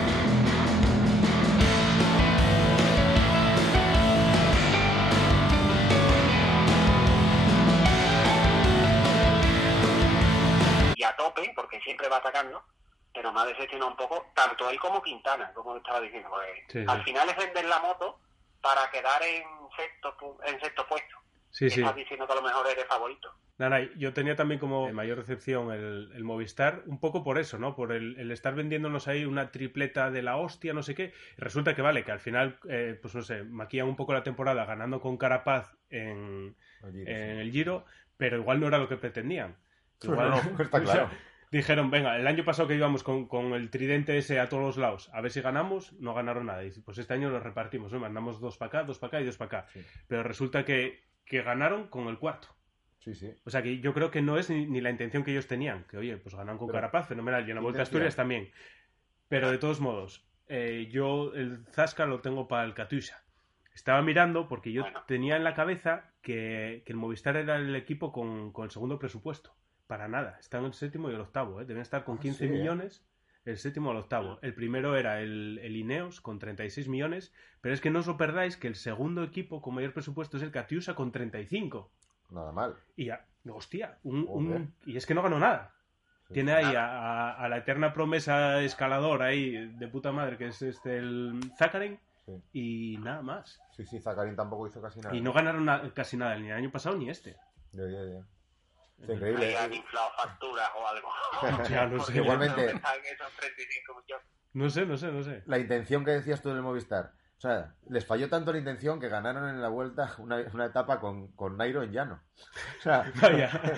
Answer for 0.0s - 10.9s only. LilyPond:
<<
  \new Staff \with { instrumentName = "Lead electric guitar" } { \time 4/4 \key a \mixolydian \tempo 4 = 154 r1 | <a a'>4. <b b'>2 <cis' cis''>8 | <e' e''>8 <e' e''>4 <fis' fis''>8 <e' e''>4. r8 | <g' g''>8 <e' e''>4. <d' d''>4 <cis' cis''>4 |
<b b'>2. r4 | <fis' fis''>8 <g' g''>8 <a' a''>8 <g' g''>8 <fis' fis''>8 <e' e''>4 <e' e''>8 | <e' e''>2 r2 | }
  \new Staff \with { instrumentName = "Overdriven electric guitar" } { \clef bass \time 4/4 \key a \mixolydian <e gis b>8 <e gis>8 <e gis b>8 <e gis>8 <e gis>8 <e gis>8 <e gis b>8 <e gis>8 | <a, e a cis' e'>1 | <a, e a cis' e'>2.~ <a, e a cis' e'>8 <g, d g b d'>8~ | <g, d g b d'>2.~ <g, d g b d'>8 <e gis b e'>8~ |
<e gis b e'>2.~ <e gis b e'>8 r8 | <a, e a cis' e'>1 | <a, e a cis' e'>2.~ <a, e a cis' e'>8 <g b d' g'>8 | }
  \new Staff \with { instrumentName = "Distorted electric guitar" } { \clef bass \time 4/4 \key a \mixolydian r1 | <a, e a>4. <a, e a>4. <a, e a>4 | <a, e a>4. <a, e a>4. <a, e a>8 <g, d g>8~ | <g, d g>4 <g, d g>4. <g, d g>4 <e, b, e>8~ |
<e, b, e>4 <e, b, e>4. <e, b, e>4 r8 | <a, e a>4. <a, e a>4. <a, e a>4 | <a, e a>4. <a, e a>4. <a, e a>8 <g, d g>8 | }
  \new Staff \with { instrumentName = "Overdriven electric guitar" } { \clef bass \time 4/4 \key a \mixolydian <e, b, e>8 <e, b,>8 <e, b, e>8 <e, b,>8 <e, b,>8 <e, b,>8 <e, b, e>8 <e, b,>8 | <a, e a>4. <a, e a>4. <a, e a>4 | <a, e a>4. <a, e a>4. <a, e a>8 <g, d g>8~ | <g, d g>4 <g, d g>4. <g, d g>4 <e, b, e>8~ |
<e, b, e>4 <e, b, e>4. <e, b, e>4 r8 | <a, e a>4. <a, e a>4. <a, e a>4 | <a, e a>4. <a, e a>4. <a, e a>8 <g, d g>8 | }
  \new Staff \with { instrumentName = "Picked electric bass" } { \clef bass \time 4/4 \key a \mixolydian e,,8 e,,8 e,,8 e,,8 e,,8 e,,8 e,,8 b,,8 | a,,8 a,,8 a,,4 g,,4 a,,8 e,,8 | a,,4 a,,8 a,,8 a,,8 a,,8 fis,,8 g,,8 | g,,8 g,,8 g,,4 e,,4 g,,8 e,,8 |
e,,4 e,,8 e,,8 e,,8 e,,8 b,,4 | a,,8 a,,8 a,,4 g,,4 a,,8 e,,8 | a,,4 a,,8 a,,8 a,,8 a,,8 fis,,8 g,,8 | }
  \new DrumStaff \with { instrumentName = "Drums" } \drummode { \time 4/4 sn8 sn8 sn8 sn8 <bd sn>8 sn8 sn8 sn8 | <cymc bd>4 <hho sn>8 bd8 <hho bd>4 <hho sn>8 bd8 | <hho bd>4 <hho sn>8 bd8 <hho bd>4 <hho sn>8 <cymc bd>8 | r4 <hho sn>8 bd8 <hho bd>4 <hho sn>8 <cymc bd>8 |
r4 <hho sn>8 bd8 <hho bd>4 sn8 sn8 | <cymc hho bd>4 <hho sn>8 bd8 <hho bd>4 <hho sn>8 bd8 | <hho bd>4 <hho sn>8 bd8 <hho bd>4 <hho sn>8 bd8 | }
>>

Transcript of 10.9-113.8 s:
y a tope, porque siempre va atacando, pero me ha decepcionado un poco, tanto él como Quintana, como estaba diciendo. sí. Al final es vender la moto para quedar en sexto, en sexto puesto. Sí. Estás diciendo que a lo mejor eres favorito. Nada, yo tenía también como mayor decepción el, el Movistar, un poco por eso, ¿no? Por el, el estar vendiéndonos ahí una tripleta de la hostia, no sé qué. Y resulta que vale, que al final, eh, pues no sé, maquillan un poco la temporada ganando con Carapaz en, El Giro, en sí. el Giro, pero igual no era lo que pretendían. Igual, No, está claro. dijeron, venga, el año pasado que íbamos con, con el tridente ese a todos los lados, a ver si ganamos, no ganaron nada. Y pues este año lo repartimos, ¿no? Mandamos dos para acá, dos para acá y dos para acá. Sí. Pero resulta que, que ganaron con el cuarto. Sí, sí. O sea que yo creo que no es ni, ni la intención que ellos tenían. Que oye, pues ganan con Pero- Carapaz, fenomenal. Y en la Vuelta a. Asturias también. Pero de todos modos, eh, yo el Zasca lo tengo para el Katusha. Estaba mirando porque yo Bueno. tenía en la cabeza que, que el Movistar era el equipo con, con el segundo presupuesto. Para nada. Están el séptimo y el octavo. ¿eh? Deben estar con Ah, 15 sí, ¿eh? millones. El séptimo el octavo. El primero era el, el Ineos con 36 millones. Pero es que no os lo perdáis que el segundo equipo con mayor presupuesto es el Katusha con 35. Nada mal. Y ya, hostia, un, un- y es que no ganó nada. Sí, Tiene ahí a, a- a la eterna promesa escalador ahí de puta madre que es este el Zakarin Sí, y nada más. sí, sí Zakarin tampoco hizo casi nada. Y no ganaron na- casi nada ni el año pasado ni este. Ya, ya, ya. Ahí increíble. han inflado facturas o algo. Ya, no sé. Igualmente- están esos 35 millones. No sé, no sé, no sé. La intención que decías tú del Movistar. O sea, les falló tanto la intención que ganaron en la vuelta una, una etapa con, con Nairo en llano. O sea, Vaya.